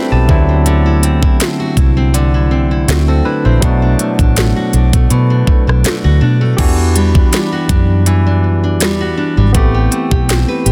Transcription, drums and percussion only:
0.29 kick loud
0.66 closed hi-hat medium
1.03 closed hi-hat medium
1.23 kick loud
1.40 snare loud
1.40 closed hi-hat medium
1.77 kick loud
1.77 closed hi-hat medium
2.14 closed hi-hat medium
2.88 snare loud
2.88 closed hi-hat medium
3.62 kick loud
3.62 closed hi-hat medium
3.99 closed hi-hat medium
4.19 kick loud
4.19 closed hi-hat soft
4.36 snare loud
4.36 closed hi-hat medium
4.73 closed hi-hat soft
4.93 kick loud
4.93 closed hi-hat medium
5.10 closed hi-hat medium
5.47 kick medium
5.69 cross-stick medium
5.84 snare loud
5.84 closed hi-hat medium
6.58 kick loud
6.58 closed hi-hat medium
6.58 crash loud
6.96 closed hi-hat medium
7.15 kick loud
7.33 snare loud
7.33 closed hi-hat medium
7.69 kick medium
7.69 closed hi-hat medium
8.06 closed hi-hat medium
8.80 snare loud
8.80 closed hi-hat medium
9.54 kick loud
9.54 closed hi-hat medium
9.92 closed hi-hat medium
10.11 kick loud
10.29 snare loud
10.29 closed hi-hat medium
10.66 closed hi-hat medium

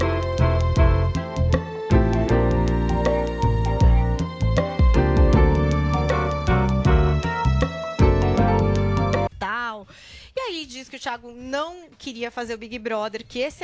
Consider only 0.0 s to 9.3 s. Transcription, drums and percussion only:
0.00 cross-stick medium
0.00 closed hi-hat medium
0.00 muted conga soft
0.23 closed hi-hat soft
0.38 closed hi-hat medium
0.38 high conga medium
0.38 low conga medium
0.61 closed hi-hat medium
0.76 kick medium
0.76 cross-stick soft
0.76 closed hi-hat medium
0.76 muted conga soft
1.15 closed hi-hat medium
1.15 muted conga soft
1.15 high conga medium
1.36 closed hi-hat soft
1.36 high conga soft
1.53 cross-stick loud
1.53 closed hi-hat medium
1.53 muted conga soft
1.53 high conga medium
1.91 kick medium
1.91 closed hi-hat medium
1.91 muted conga soft
1.91 low conga medium
2.13 closed hi-hat medium
2.29 closed hi-hat medium
2.51 closed hi-hat soft
2.51 high conga medium
2.68 closed hi-hat medium
2.89 closed hi-hat soft
2.89 high conga medium
3.05 cross-stick medium
3.05 closed hi-hat medium
3.05 muted conga soft
3.27 closed hi-hat soft
3.42 closed hi-hat medium
3.42 muted conga soft
3.42 high conga medium
3.42 low conga medium
3.65 closed hi-hat medium
3.81 kick medium
3.81 cross-stick soft
3.81 closed hi-hat medium
3.81 muted conga soft
4.19 closed hi-hat medium
4.19 muted conga soft
4.19 high conga medium
4.40 closed hi-hat soft
4.40 high conga soft
4.57 cross-stick loud
4.57 closed hi-hat medium
4.57 muted conga soft
4.57 high conga medium
4.79 kick loud
4.94 closed hi-hat medium
4.94 low conga medium
5.17 kick medium
5.17 closed hi-hat medium
5.33 kick loud
5.33 closed hi-hat medium
5.55 closed hi-hat soft
5.55 high conga medium
5.71 closed hi-hat medium
5.71 muted conga soft
5.93 closed hi-hat soft
5.93 high conga medium
6.09 cross-stick loud
6.09 closed hi-hat medium
6.09 muted conga soft
6.31 closed hi-hat soft
6.47 closed hi-hat medium
6.47 muted conga soft
6.47 high conga medium
6.47 low conga medium
6.69 closed hi-hat soft
6.85 kick medium
6.85 cross-stick soft
6.85 closed hi-hat medium
6.85 muted conga soft
7.23 closed hi-hat medium
7.23 high conga medium
7.45 closed hi-hat soft
7.45 high conga soft
7.61 cross-stick loud
7.61 closed hi-hat medium
7.61 muted conga soft
7.61 high conga medium
7.99 kick medium
7.99 closed hi-hat medium
7.99 muted conga soft
7.99 low conga medium
8.22 closed hi-hat soft
8.37 closed hi-hat medium
8.59 closed hi-hat soft
8.59 high conga medium
8.75 closed hi-hat medium
8.75 muted conga soft
8.97 closed hi-hat soft
8.97 high conga medium
9.13 cross-stick loud
9.13 closed hi-hat medium
9.13 muted conga soft

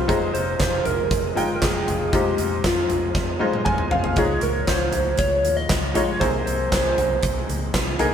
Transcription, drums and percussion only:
0.09 kick loud
0.09 closed hi-hat medium
0.35 closed hi-hat medium
0.59 kick loud
0.59 snare medium
0.59 clap medium
0.59 closed hi-hat medium
0.85 closed hi-hat medium
0.85 floor tom medium
1.11 kick loud
1.11 closed hi-hat medium
1.37 closed hi-hat medium
1.62 kick loud
1.62 snare medium
1.62 clap medium
1.62 closed hi-hat medium
1.88 closed hi-hat medium
1.88 floor tom medium
2.13 kick loud
2.13 closed hi-hat medium
2.38 closed hi-hat medium
2.64 kick loud
2.64 snare loud
2.64 clap medium
2.64 closed hi-hat medium
2.90 closed hi-hat medium
2.90 floor tom medium
3.15 kick loud
3.15 snare soft
3.53 high tom medium
3.65 kick medium
3.65 mid tom medium
3.78 mid tom medium
3.91 floor tom medium
4.04 floor tom medium
4.16 kick loud
4.16 closed hi-hat medium
4.41 closed hi-hat medium
4.67 kick loud
4.67 snare medium
4.67 clap medium
4.67 closed hi-hat medium
4.92 closed hi-hat medium
4.92 floor tom medium
5.18 kick loud
5.18 closed hi-hat medium
5.45 closed hi-hat medium
5.69 kick loud
5.69 snare loud
5.69 clap medium
5.69 closed hi-hat medium
5.95 closed hi-hat medium
5.95 floor tom medium
6.21 kick loud
6.21 closed hi-hat medium
6.47 closed hi-hat medium
6.72 kick loud
6.72 snare loud
6.72 clap medium
6.72 closed hi-hat medium
6.98 closed hi-hat medium
6.98 floor tom medium
7.23 kick loud
7.23 closed hi-hat medium
7.49 closed hi-hat medium
7.74 kick loud
7.74 snare loud
7.74 clap medium
7.74 closed hi-hat medium
7.99 closed hi-hat medium
7.99 floor tom medium

